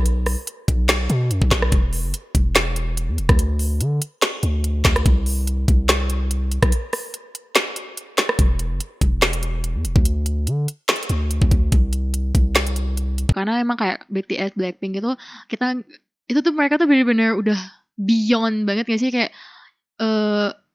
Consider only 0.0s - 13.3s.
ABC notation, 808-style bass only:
X:1
M:4/4
L:1/16
Q:1/4=144
K:Bphr
V:1 name="808-style bass" clef=bass
B,,,3 z3 B,,,4 B,,2 F,, B,,, B,,,2 | E,,,3 F,,, z2 E,,,6- E,,, E,, E,,, D,,- | D,,4 D,2 z4 D,,4 D,,2 | C,,6 C,,8- C,, B,,, |
z16 | E,,,3 F,,, z2 E,,,6- E,,, E,, E,,, D,,- | D,,4 D,2 z4 D,,3 D,, D,,2 | C,,6 C,,8- C,, B,,, |]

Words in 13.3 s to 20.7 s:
Karena emang kayak BTS Blackpink itu kita itu tuh mereka tuh bener-bener udah beyond banget gak sih? Kayak eh